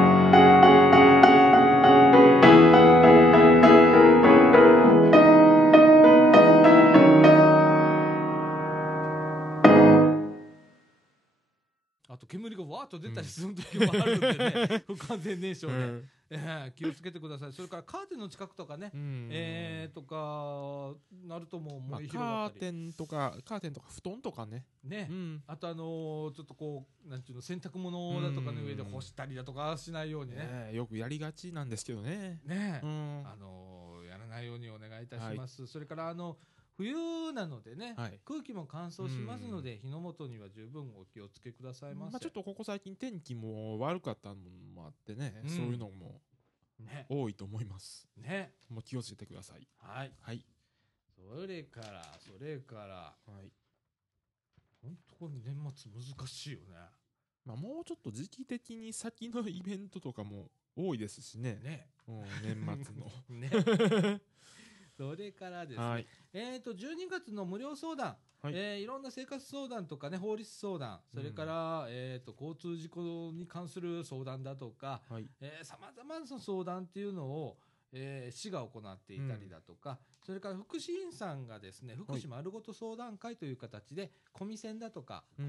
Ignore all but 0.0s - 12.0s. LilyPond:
<<
  \new Staff \with { instrumentName = "Grand piano" } { \time 4/4 \key gis \minor \tempo 4 = 100 << { r1 | r2. <cis' cis''>8 b'8~ | b'8 <dis' dis''>4 <dis' dis''>8 <b b'>8 <dis' dis''>8 <e' e''>8 <cis' cis''>8 | <dis' dis''>2. r4 |
r1 | } \\ { <cis' fis' gis' fis''>8 <cis' fis' gis' fis''>8 <cis' fis' gis' fis''>8 <cis' fis' gis' fis''>8 <cis' fis' gis' fis''>8 <cis' fis' gis' fis''>8 <cis' fis' gis' fis''>8 <cis' fis' gis' b'>8 | <b e' gis' e''>8 <b e' gis' fis''>8 <b e' gis' e''>8 <b e' gis' e''>8 <b e' gis' e''>8 <b e' gis' ais'>8 <b e' gis' b'>8 <b e' gis' ais'>8 | r1 | r1 |
<b dis' gis' dis''>8 r2. r8 | } >> }
  \new Staff \with { instrumentName = "Grand piano" } { \clef bass \time 4/4 \key gis \minor <fis,, fis,>2.~ <fis,, fis,>8 r8 | <e, e>1 | <e gis b>8 r2 <e gis b>8 r8 <dis fis dis'>8~ | <dis fis dis'>4 r2. |
gis,,8 r2. r8 | }
>>